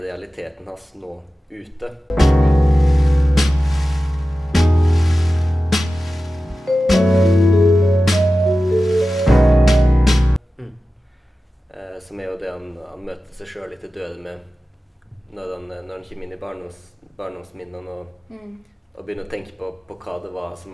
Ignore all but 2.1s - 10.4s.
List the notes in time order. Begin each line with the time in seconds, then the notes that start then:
Already playing: B4
2.17 C#2 D#3 G#3 C#4 F#4, brush sweep, snare
3.37 brush sweep, snare, hi-hat pedal
4.54 E2 B2 D#4 G#4, brush sweep, snare
5.72 brush sweep, snare, hi-hat pedal
6.49 muted upright bass stroke
6.67 C5
6.89 F#2 F#3 A3 B3, brush sweep, snare
6.93 E4 C#5
7.23 E4
7.53 G#4
7.82 C#5
8.07 brush sweep, snare, hi-hat pedal
8.12 D#5
8.46 F#4
8.71 A4
9.01 C#5
9.26 B1 D#3 G#3 C#4 F#4
9.31 B4 D#5
9.67 snare
10.07 snare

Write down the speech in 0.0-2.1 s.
realiteten hans nå ute?